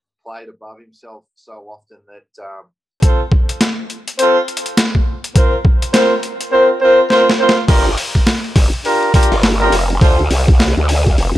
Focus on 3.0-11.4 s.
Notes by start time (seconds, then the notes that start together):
3.02 C4 F4 A4 C5, kick, closed hi-hat
3.32 kick
3.49 closed hi-hat
3.61 snare, closed hi-hat
3.90 closed hi-hat
4.08 closed hi-hat
4.19 C4 F4 A4 C5, closed hi-hat
4.48 closed hi-hat
4.57 closed hi-hat
4.66 closed hi-hat
4.77 snare, closed hi-hat
4.95 kick
5.24 closed hi-hat
5.36 C4 F4 A#4 C5, kick, closed hi-hat
5.65 kick
5.82 closed hi-hat
5.94 C4 F4 A#4 C5, snare, closed hi-hat
6.23 closed hi-hat
6.41 closed hi-hat
6.52 C4 F4 A#4 C5
6.81 C4 F4 A#4 C5
7.10 C4 F4 A#4 C5, snare
7.29 snare
7.39 C4 F4 A#4 C5
7.49 snare
7.68 G1 D4 F4 G4 A#4, kick, open hi-hat, crash
7.86 open hi-hat
7.98 open hi-hat
8.15 kick, open hi-hat
8.27 snare, open hi-hat
8.44 open hi-hat
8.56 G1, kick, open hi-hat
8.73 open hi-hat
8.85 D4 F4 G4 A#4, open hi-hat
9.03 open hi-hat
9.14 D4 F4 G4 A#4, kick, open hi-hat
9.23 closed hi-hat
9.31 G1, open hi-hat
9.43 snare, open hi-hat
9.61 D4 F4 G4 A#4, open hi-hat
9.72 F1, open hi-hat
9.90 open hi-hat
10.01 D2 D4 F4 A4 C5, kick, open hi-hat
10.19 open hi-hat
10.30 C2, open hi-hat
10.48 kick, open hi-hat
10.60 snare, open hi-hat
10.77 D2, open hi-hat
10.89 open hi-hat
11.06 kick, open hi-hat
11.18 F1, open hi-hat